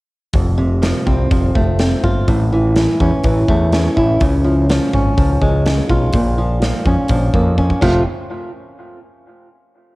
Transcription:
0.33 picked electric bass F1, steel-string acoustic guitar F2, kick, open hi-hat
0.58 steel-string acoustic guitar C3
0.82 steel-string acoustic guitar F3, snare, open hi-hat
1.06 picked electric bass C2, steel-string acoustic guitar C4, kick
1.31 picked electric bass F1, steel-string acoustic guitar F3, kick, open hi-hat
1.55 picked electric bass F1, steel-string acoustic guitar A3, kick
1.79 steel-string acoustic guitar C4, snare, open hi-hat
2.03 picked electric bass G1, steel-string acoustic guitar F4, kick
2.28 picked electric bass A1, steel-string acoustic guitar A2, kick, open hi-hat
2.52 steel-string acoustic guitar E3
2.76 steel-string acoustic guitar E3, snare, open hi-hat
3.00 picked electric bass E2, steel-string acoustic guitar C#4, kick
3.23 picked electric bass A1, steel-string acoustic guitar E3, kick, open hi-hat
3.48 picked electric bass E2, steel-string acoustic guitar A3, kick
3.72 steel-string acoustic guitar C#4, snare, open hi-hat
3.97 picked electric bass A1, steel-string acoustic guitar E4, kick
4.21 picked electric bass C#2, steel-string acoustic guitar C#3, kick, open hi-hat
4.44 steel-string acoustic guitar F3
4.69 steel-string acoustic guitar F3, snare, open hi-hat
4.93 picked electric bass G#1, steel-string acoustic guitar C#4, kick
5.17 picked electric bass C#2, steel-string acoustic guitar F3, kick, open hi-hat
5.41 picked electric bass C#2, steel-string acoustic guitar G#3, kick
5.66 steel-string acoustic guitar C#4, snare, open hi-hat
5.90 picked electric bass B1, steel-string acoustic guitar F4, kick
6.13 picked electric bass A#1, steel-string acoustic guitar A#2, kick, open hi-hat
6.38 steel-string acoustic guitar F3
6.62 steel-string acoustic guitar F3, snare, open hi-hat
6.86 picked electric bass F2, steel-string acoustic guitar C#4, kick
7.08 picked electric bass A#1, steel-string acoustic guitar F3, kick, open hi-hat
7.34 picked electric bass F2, steel-string acoustic guitar A#3, kick
7.58 steel-string acoustic guitar C#4, kick
7.70 kick
7.81 picked electric bass F1, steel-string acoustic guitar F2 C3 F3 A3 C4 F4, kick, crash

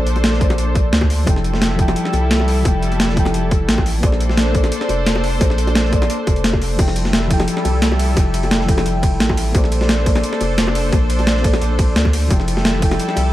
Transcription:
Already playing: sub bass A#1, fm electric piano A#3 A4 C5 D5, analog synth pad D4 A4 C5
0.07 closed hi-hat
0.16 closed hi-hat, high bongo
0.24 snare, closed hi-hat
0.33 snare
0.38 fm electric piano A#3 A4 C5, kick, closed hi-hat
0.44 fm electric piano D5
0.50 snare, closed hi-hat, high bongo
0.58 sub bass A#1, closed hi-hat
0.75 kick, closed hi-hat, high bongo
0.93 sub bass D2, snare, closed hi-hat
1.01 kick, high bongo
1.10 open hi-hat
1.24 sub bass F1, fm electric piano F3 E4 A4, analog synth pad G3 E4 A4, kick, closed hi-hat, high bongo
1.30 fm electric piano G5
1.36 snare
1.44 closed hi-hat
1.53 snare, high bongo
1.62 snare, closed hi-hat
1.76 fm electric piano F3 E4 A4, kick, closed hi-hat
1.82 fm electric piano G5
1.88 snare, closed hi-hat, high bongo
1.96 closed hi-hat
2.05 snare
2.13 sub bass C2, closed hi-hat, high bongo
2.31 snare, closed hi-hat
2.40 high bongo
2.48 open hi-hat
2.62 sub bass F1, fm electric piano F3 E4 A4, kick, closed hi-hat, high bongo
2.68 fm electric piano G5
2.83 closed hi-hat
2.92 closed hi-hat, high bongo
3.00 snare, closed hi-hat
3.09 snare
3.14 fm electric piano F3 E4 A4, kick, closed hi-hat
3.20 fm electric piano G5
3.25 snare, closed hi-hat, high bongo
3.34 sub bass F1, closed hi-hat
3.51 kick, closed hi-hat, high bongo
3.69 sub bass A1, snare, closed hi-hat
3.78 kick, high bongo
3.86 open hi-hat
4.00 sub bass A#1, fm electric piano A#3 A4 C5, analog synth pad D4 A4 C5, kick, closed hi-hat, high bongo
4.06 fm electric piano D5
4.12 snare
4.20 closed hi-hat
4.29 snare, high bongo
4.37 snare, closed hi-hat
4.52 fm electric piano A#3 A4 C5, kick, closed hi-hat
4.58 fm electric piano D5
4.64 snare, closed hi-hat, high bongo
4.72 closed hi-hat
4.81 snare
4.89 sub bass F1, closed hi-hat, high bongo
5.07 snare, closed hi-hat
5.16 high bongo
5.24 open hi-hat
5.38 sub bass A#1, fm electric piano A#3 A4 C5, kick, closed hi-hat, high bongo
5.44 fm electric piano D5
5.50 snare
5.58 closed hi-hat
5.67 closed hi-hat, high bongo
5.75 snare, closed hi-hat
5.85 snare
5.90 fm electric piano A#3 A4 C5, kick, closed hi-hat
5.96 fm electric piano D5
6.02 snare, closed hi-hat, high bongo
6.10 closed hi-hat
6.27 sub bass F1, kick, closed hi-hat, high bongo
6.36 closed hi-hat
6.44 snare, closed hi-hat
6.53 kick, high bongo
6.62 open hi-hat
6.76 sub bass F1, fm electric piano F3 E4 A4, analog synth pad G3 E4 A4, kick, closed hi-hat, crash, high bongo
6.82 fm electric piano G5
6.88 snare
6.96 closed hi-hat, ride
7.05 snare, high bongo
7.13 snare, closed hi-hat
7.28 fm electric piano F3 E4 A4, kick, closed hi-hat, ride
7.33 fm electric piano G5
7.40 snare, closed hi-hat, high bongo
7.48 closed hi-hat
7.57 snare
7.65 sub bass C2, closed hi-hat, ride, high bongo
7.82 snare, closed hi-hat
7.92 high bongo
7.99 open hi-hat, ride
8.14 sub bass F1, fm electric piano F3 E4 A4, kick, closed hi-hat, high bongo
8.20 fm electric piano G5
8.34 closed hi-hat, ride
8.43 closed hi-hat, high bongo
8.51 snare, closed hi-hat
8.61 snare
8.66 fm electric piano F3 E4 A4, kick, closed hi-hat, ride
8.71 fm electric piano G5
8.78 snare, closed hi-hat, high bongo
8.86 sub bass F1, closed hi-hat
9.03 kick, closed hi-hat, ride, high bongo
9.20 sub bass A1, snare, closed hi-hat
9.29 kick, high bongo
9.37 open hi-hat, ride
9.52 sub bass A#1, fm electric piano A#3 A4 C5, analog synth pad D4 A4 C5, kick, closed hi-hat, high bongo
9.57 fm electric piano D5
9.64 snare
9.72 closed hi-hat, ride
9.81 snare, high bongo
9.89 snare, closed hi-hat
10.03 fm electric piano A#3 A4 C5, kick, closed hi-hat, ride
10.09 fm electric piano D5
10.15 snare, closed hi-hat, high bongo
10.24 closed hi-hat
10.33 snare
10.41 sub bass F1, closed hi-hat, ride, high bongo
10.58 snare, closed hi-hat
10.67 high bongo
10.75 open hi-hat, ride
10.90 sub bass A#1, fm electric piano A#3 A4 C5, kick, closed hi-hat, high bongo
10.95 fm electric piano D5
11.10 closed hi-hat, ride
11.19 closed hi-hat, high bongo
11.27 snare, closed hi-hat
11.36 snare
11.41 fm electric piano A#3 A4 C5, kick, closed hi-hat, ride
11.47 fm electric piano D5
11.53 snare, closed hi-hat, high bongo
11.62 sub bass A#1, closed hi-hat
11.79 kick, closed hi-hat, ride, high bongo
11.96 sub bass D2, snare, closed hi-hat
12.05 kick, high bongo
12.13 open hi-hat, ride
12.28 sub bass F1, fm electric piano F3 E4 A4, analog synth pad G3 E4 A4, kick, closed hi-hat, high bongo
12.33 fm electric piano G5
12.40 snare
12.48 closed hi-hat, ride
12.57 snare, high bongo
12.65 snare, closed hi-hat
12.80 fm electric piano F3 E4 A4, kick, closed hi-hat, ride
12.85 fm electric piano G5
12.91 snare, closed hi-hat, high bongo
13.00 closed hi-hat
13.09 snare
13.16 sub bass C2, closed hi-hat, ride, high bongo

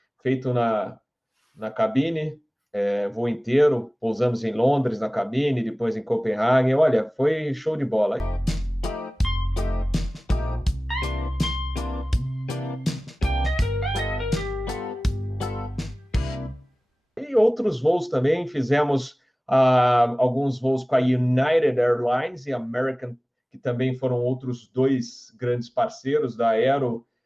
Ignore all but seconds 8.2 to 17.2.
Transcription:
Already playing: upright bass F1, clean electric guitar F3 A3 D#4 G4
8.47 snare, closed hi-hat
8.84 clean electric guitar F3 A3 D#4 G4, closed hi-hat
9.20 upright bass F1, kick, closed hi-hat
9.25 electric slide guitar C6
9.56 clean electric guitar F3 A3 D#4 G4, closed hi-hat
9.94 snare, closed hi-hat
10.15 snare
10.30 upright bass A#1, clean electric guitar F3 A3 D#4 G4, kick, closed hi-hat
10.66 upright bass C2, kick, closed hi-hat
10.90 electric slide guitar C6
11.02 clean electric guitar C3 E3 A#3 D4, closed hi-hat
11.40 electric slide guitar C6, snare, closed hi-hat
11.76 clean electric guitar C3 E3 A#3 D4, closed hi-hat
12.13 upright bass C3, kick, closed hi-hat
12.49 clean electric guitar C3 E3 A#3 D4, closed hi-hat
12.86 snare, closed hi-hat
13.07 snare
13.21 upright bass C2, clean electric guitar C3 E3 A#3 D4, electric slide guitar G5, kick, closed hi-hat
13.44 electric slide guitar D#5, snare
13.59 upright bass G1, electric slide guitar A#4, kick, closed hi-hat
13.82 electric slide guitar G5
13.95 clean electric guitar G3 B3 F4 A4, closed hi-hat
13.99 electric slide guitar D#5
14.20 electric slide guitar A#4
14.32 snare, closed hi-hat
14.37 electric slide guitar G4
14.67 clean electric guitar G3 B3 F4 A4, closed hi-hat
15.05 upright bass G1, kick, closed hi-hat
15.40 clean electric guitar G3 B3 F4 A4, closed hi-hat
15.78 snare
16.14 upright bass C2, clean electric guitar C3 A#3 D4 E4, kick, crash

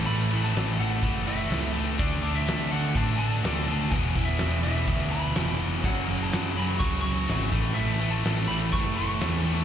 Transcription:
Already playing: tonewheel organ A3 E4 B4
0.06 picked electric bass A1, distorted electric guitar A2 E3 A3, lead electric guitar B5
0.29 distorted electric guitar A2 E3 A3, ride
0.44 lead electric guitar A5, snare
0.54 picked electric bass A1, distorted electric guitar A2 E3 A3, snare, ride
0.78 picked electric bass A1, distorted electric guitar A2 E3 A3, lead electric guitar F#5, ride
1.03 picked electric bass F#1, distorted electric guitar A2 E3 A3, kick, ride
1.27 distorted electric guitar A2 E3 A3, lead electric guitar E5, ride
1.49 picked electric bass C#2, distorted electric guitar A2 E3 A3, snare, ride
1.74 distorted electric guitar A2 E3 A3, ride
1.97 picked electric bass D2, distorted electric guitar D3 A3 D4, tonewheel organ D4 A4 E5, lead electric guitar D5, kick, ride
2.21 picked electric bass D2, distorted electric guitar D3 A3 D4, ride
2.35 lead electric guitar E5
2.47 distorted electric guitar D3 A3 D4, picked electric bass D3, snare, ride
2.71 distorted electric guitar D3 A3 D4, lead electric guitar F#5, ride
2.95 picked electric bass A2, distorted electric guitar D3 A3 D4, lead electric guitar A5, kick, ride
3.18 distorted electric guitar D3 A3 D4, lead electric guitar A5, ride
3.43 picked electric bass D2, distorted electric guitar D3 A3 D4, snare, ride
3.67 picked electric bass D2, distorted electric guitar D3 A3 D4, lead electric guitar G#5, ride
3.90 picked electric bass E1, distorted electric guitar E2 B2 E3, tonewheel organ E3 B3 F#4, lead electric guitar G#5, kick, ride
4.16 distorted electric guitar E2 B2 E3, kick, ride
4.25 lead electric guitar E5, snare
4.38 picked electric bass E1, distorted electric guitar E2 B2 E3, snare, ride
4.63 picked electric bass E1, distorted electric guitar E2 B2 E3, lead electric guitar E5, ride
4.87 picked electric bass D2, distorted electric guitar E2 B2 E3, kick, ride
5.11 distorted electric guitar E2 B2 E3, lead electric guitar B5, ride
5.35 picked electric bass F1, distorted electric guitar E2 B2 E3, snare, ride
5.59 distorted electric guitar E2 B2 E3, ride
5.80 tonewheel organ F#3 G#3 C#4, kick, crash
5.84 picked electric bass F#1, distorted electric guitar F#2 C#3 F#3, lead electric guitar F#5
6.08 picked electric bass F#1, distorted electric guitar F#2 C#3 F#3, ride
6.23 lead electric guitar A5
6.33 picked electric bass F#2, distorted electric guitar F#2 C#3 F#3, snare, ride
6.56 distorted electric guitar F#2 C#3 F#3, lead electric guitar B5, ride
6.79 picked electric bass C#2, distorted electric guitar F#2 C#3 F#3, lead electric guitar C#6, kick, ride
7.01 distorted electric guitar F#2 C#3, lead electric guitar C#6, ride
7.06 distorted electric guitar F#3
7.28 picked electric bass G#1, distorted electric guitar F#2 C#3 F#3, snare, ride
7.51 picked electric bass A1, distorted electric guitar A2 E3 A3, tonewheel organ A3 E4 B4, kick, ride
7.74 picked electric bass A1, distorted electric guitar A2 E3 A3, lead electric guitar E5, ride
8.00 distorted electric guitar A2 E3 A3, ride
8.11 lead electric guitar A5
8.25 picked electric bass A1, distorted electric guitar A2 E3 A3, snare, ride
8.48 picked electric bass A1, distorted electric guitar A2 E3 A3, lead electric guitar B5, ride
8.73 picked electric bass F#1, distorted electric guitar A2 E3 A3, lead electric guitar C#6, kick, ride
8.96 distorted electric guitar A2 E3 A3, lead electric guitar C#6, ride
9.21 picked electric bass E2, distorted electric guitar A2 E3 A3, snare, ride
9.44 distorted electric guitar A2 E3 A3, ride

